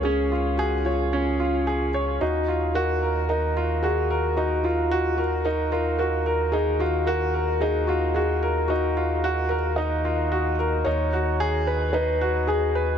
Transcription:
X:1
M:4/4
L:1/8
Q:1/4=111
K:Ebm
V:1 name="Felt piano"
A2 G F4 z | G2 B2 B2 A2 | G F2 G B B B2 | A G B2 A G A2 |
G3 B e3 z | d4 c2 A2 |]
V:2 name="Grand piano"
D F A d D F A d | E F G B E F G B | E F G B E F G B | E F G B E F G B |
E F G B E F G B | E G A c E G A c |]
V:3 name="Analog synth bass" clef=bass
D,,8 | E,,8- | E,,8- | E,,8- |
E,,8 | E,,8 |]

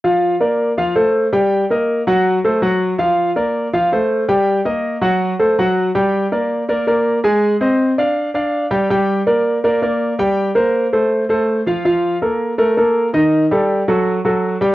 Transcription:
X:1
M:4/4
L:1/8
Q:1/4=163
K:Gm
V:1 name="Grand piano"
[F,Ff]2 [B,Bd]2 [F,Ff] [A,Ac]2 [G,Gg]- | [G,Gg] [B,Be]2 [^F,^F^f]2 [A,Ac] [F,Ff]2 | [F,Ff]2 [B,Bd]2 [F,Ff] [A,Ac]2 [G,Gg]- | [G,Gg] [B,Be]2 [^F,^F^f]2 [A,Ac] [F,Ff]2 |
[G,Gg]2 [B,Bd]2 [B,Bd] [B,Bd]2 [_A,_A_a]- | [_A,_A_a] [Cce]2 [Ddf]2 [Ddf]2 [G,Gg] | [G,Gg]2 [B,Bd]2 [B,Bd] [B,Bd]2 [G,Gg]- | [G,Gg] [B,Bc]2 [A,Ac]2 [A,Ac]2 [F,Ff] |
[F,Ff]2 [B,AB]2 [A,AB] [B,AB]2 [E,Ee]- | [E,Ee] [G,GA]2 [^F,^FA]2 [F,FA]2 [G,Gg] |]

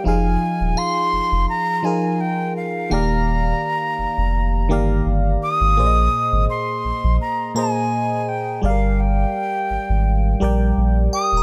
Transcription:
X:1
M:4/4
L:1/16
Q:"Swing 16ths" 1/4=84
K:Fdor
V:1 name="Flute"
a4 c'4 b2 a2 g2 f2 | b12 z2 e'2- | e'4 c'4 b2 a4 g2 | f2 g8 z4 e'2 |]
V:2 name="Synth bell"
z4 f12 | f12- f z3 | z8 z2 b6- | b2 z12 g b |]
V:3 name="FM electric piano"
[F,EFAf]6 z4 [F,EFAB]4 z2 | [E,B,Gdf]6 z4 [E,B,Gdf]4 z2 | [B,,B,Acde]6 z4 [B,,B,Ace]4 z2 | [G,GABdf]6 z4 [G,GBdg]4 z2 |]
V:4 name="Sub bass" clef=bass
F,,,2 z E,,, z2 F,,, F,,, z8 | E,,,4 z2 F,,, F,,,3 G,,,2 G,,,2 z A,,, | B,,,2 z A,,, z2 B,,, B,,, z8 | G,,,4 z2 A,,, A,,,3 B,,,2 B,,,2 z E,,, |]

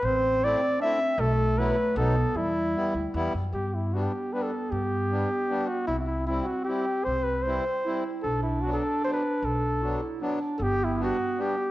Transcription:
X:1
M:3/4
L:1/16
Q:1/4=153
K:Em
V:1 name="Flugelhorn"
c4 d4 e4 | A4 B4 A4 | E8 z4 | [K:G] G2 E2 F G3 B A3 |
G8- G2 F2 | E2 E2 E2 F2 G4 | c2 B2 c6 z2 | A2 E2 F A3 c B3 |
A6- A z4 z/2 A/2 | G2 E2 F4 G4 |]
V:2 name="Clarinet"
C8 D2 C2 | A,8 B,4 | G,8 z4 | [K:G] B,12- |
B,12 | C12 | C6 z2 E4 | D12- |
D4 F2 E2 D4 | B,12 |]
V:3 name="Accordion"
z4 [A,CE]2 z2 [A,CE]2 z2 | z4 [F,B,E]2 z2 [F,B,^D]2 z2 | z4 [G,B,E]2 z2 [G,B,E]2 z2 | [K:G] z4 [G,B,D]2 z2 [G,B,D]2 z2 |
z4 [G,B,D]2 z2 [G,B,D]2 z2 | z4 [G,CE]2 z2 [G,CE]2 z2 | z4 [G,CE]2 z2 [G,CE]2 z2 | z4 [F,B,D]2 z2 [F,B,D]2 z2 |
z4 [F,B,D]2 z2 [F,B,D]2 z2 | z4 [G,B,D]2 z2 [G,B,D]2 z2 |]
V:4 name="Upright bass" clef=bass
A,,,8 z4 | B,,,8 B,,,4 | E,,6 D,,2 E,,2 F,,2 | [K:G] G,,8 z4 |
G,,8 z4 | C,,8 z4 | C,,8 z4 | B,,,8 z4 |
B,,,8 z4 | G,,,8 z4 |]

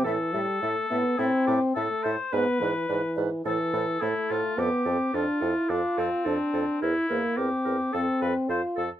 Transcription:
X:1
M:4/4
L:1/8
Q:1/4=107
K:Am
V:1 name="Flute"
e e e e e e e e | d d d d c c c c | c c c c c c c c | c c c c f f f f |]
V:2 name="Clarinet"
A A A A A A A A | B B B B A A A A | A A A A A A A A | _B B B B A A A A |]
V:3 name="Oboe"
A4 E G A c | B3 z A2 E F | G2 F2 D C3 | E2 G2 A B c A |]
V:4 name="French horn"
E, G, A, B, C2 A, z | B, E, E,2 E,2 A,2 | B, C D E F2 D2 | E _B, C2 C2 F z |]
V:5 name="Bassoon" clef=bass
A,, A,, A,, A,, A,, A,, A,, A,, | ^G,, G,, G,, G,, A,, A,, A,, A,, | F,, F,, F,, F,, F,, F,, F,, F,, | E,, E,, E,, E,, F,, F,, F,, F,, |]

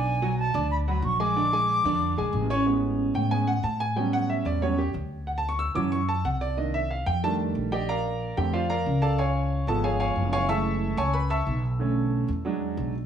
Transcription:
X:1
M:4/4
L:1/8
Q:1/4=184
K:A
V:1 name="Flute"
g2 a2 b b c' d'- | d'6 z2 | z8 | z8 |
z8 | z8 | z8 | z8 |
z8 | z8 |]
V:2 name="Grand piano"
[Ddd'] [F,Ff]2 [Ddd']2 [F,Ff]2 [G,Gg] | [D,Dd] [_A,_A_a]2 [D,Dd]2 [A,Aa]2 [Ccc'] | z3 =g ^g f a g | =g f e d c =G z2 |
(3f a c' e' d' c' a f d | _e =e =f =g a z2 [=Gd_eg] | [_Bd=f_b]3 [=G=g] [=F=cdf] [Bdfb]2 [Adfa] | [c^egc']3 [Aa] [Gceg] [cegc']2 [cegc'] |
[eac'e']3 [cgac'] [Bb] [eac'e']2 z | z8 |]
V:3 name="Grand piano"
z8 | z8 | [G,B,C]4 [G,B,C] z3 | [F,=G,B,C]4 [F,G,B,C] z3 |
z3 [E,F,C] z4 | [_E,_B,D] z3 [E,=G,A,D]3 z | z3 [D,A,=C] z4 | z3 [^E,G,B,]4- [E,G,B,] |
[E,G,A,]3 z4 z | [D,A,C]3 z [F,G,D]3 z |]
V:4 name="Upright bass" clef=bass
B,,,3 D,,3 _B,,,2- | _B,,,3 =F,,2 B,,, A,,,2- | A,,,3 A,,3 A,,2- | A,,3 E,,3 D,,2- |
D,,3 F,,3 =C,,2- | =C,,3 =F,,3 _B,,,2- | _B,,,3 =F,,3 C,,2- | C,,3 G,,,3 F,,,2- |
F,,,3 C,,3 B,,,2- | B,,,3 E,,3 B,,,2 |]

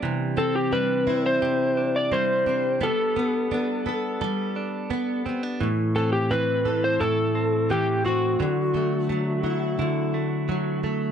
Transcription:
X:1
M:4/4
L:1/16
Q:1/4=86
K:G
V:1 name="Electric slide guitar"
z2 A G B3 c4 d c4 | A12- A2 z2 | z2 A G B3 c A4 G2 F2- | F12- F2 z2 |]
V:2 name="Clean electric guitar"
E,2 C2 D2 C2 G2 D2 C2 D2 | B,2 B,2 D2 B,2 A2 D2 B,2 C D | E,2 E,2 C2 E,2 E2 C2 E,2 C2 | F,2 F,2 A,2 F,2 E2 A,2 F,2 A,2 |]
V:3 name="Steel-string acoustic guitar" clef=bass
C,2 C2 G,2 E2 C,4 G,2 C2 | G,2 B,2 B,2 A2 G,4 B,2 B,2 | A,,2 C2 E,2 A2 A,,4 E,2 C2 | D,2 A,2 F,2 E2 D,4 F,2 A,2 |]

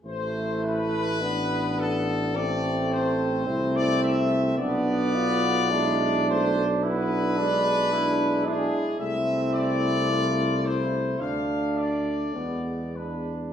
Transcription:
X:1
M:4/4
L:1/16
Q:1/4=54
K:Am
V:1 name="Trumpet section"
c2 B4 A2 d2 c3 d e2 | d6 c2 B6 ^G2 | e2 d4 c2 f2 d4 B2 |]
V:2 name="Euphonium"
E4 D4 C4 E4 | D2 F2 E3 z D4 D2 E2 | E8 D4 B,3 z |]
V:3 name="Flugelhorn"
z8 A,4 C4 | B,4 D4 E2 D2 E2 D2 | C4 F2 E2 D4 B,2 D2 |]
V:4 name="Trombone"
A,4 B,4 A,4 A,4 | B,4 ^G,2 A,2 B,2 G,2 G,4 | A,8 A,4 ^G,2 G,2 |]
V:5 name="Tuba" clef=bass
A,,,12 C,,4 | B,,,12- B,,,3 z | C,,8 D,,4 E,,4 |]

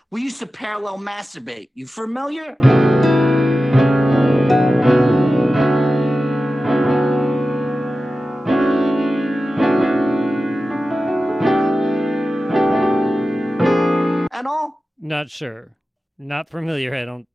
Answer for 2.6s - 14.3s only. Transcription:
X:1
M:4/4
L:1/16
Q:"Swing 16ths" 1/4=82
K:Bm
V:1 name="Nylon-string guitar"
z2 E3 z4 z F z4 z | z16 | z16 | z16 |]
V:2 name="Upright piano"
z16 | z16 | z12 D E F A- | A z12 z3 |]
V:3 name="Upright piano"
[C,G,A,B,F]4- [C,G,A,B,F] z [C,G,A,B,C]6 [D,A,B,CF]4 | [D,A,B,CF]4- [D,A,B,CF] z [D,A,B,CF] [D,A,B,CF]6- [D,A,B,CF] z2 | [E,A,CDF]4- [E,A,CDF] z [E,A,CDF] [E,A,CDF]6 z3 | [E,A,B,DG]4- [E,A,B,DG] z [E,A,B,DG] [E,A,B,DFG]4- [E,A,B,DFG] [^E,^A,^B,D^G]4 |]
V:4 name="Tuba" clef=bass
A,,,2 z6 G,,,2 B,,,2 B,,2 B,,,2 | z16 | z16 | z16 |]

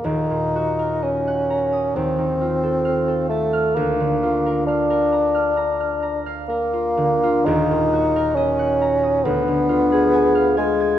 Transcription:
X:1
M:4/4
L:1/16
Q:1/4=66
K:Ebm
V:1 name="Harp"
[E,,,E,,Be] B,, G B e g b e' E,, E, F =A f A =a f' | =D,, =D, F B f B b f' b f' b f B F D, F | [E,,,E,,] B,, G B e g b e' =D,, =D, F A a f a a' |]
V:2 name="Bassoon"
E4 D4 =C6 =A,2 | B,4 =D6 z2 B,4 | E4 D4 =B,6 A,2 |]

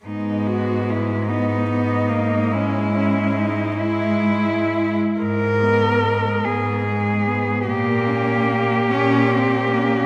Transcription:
X:1
M:12/8
L:1/16
Q:3/8=48
K:G#m
V:1 name="Cello"
D2 F2 E2 D6 C2 C2 D2 E4- E z | A6 G6 =G12 |]
V:2 name="Cello"
B,6 D6 E6 E4- E z | G,2 B,2 G,2 B,2 G,2 B,2 _B,2 _D2 B,2 D2 B,2 D2 |]
V:3 name="Cello"
G,6 B,2 B,2 A,2 G,6 G,4- G, z | z12 _B,6 _D2 ^B,2 _B,2 |]
V:4 name="Cello" clef=bass
G,,16- G,,6- G,, z | G,,6 G,,6 _B,,6 B,,6 |]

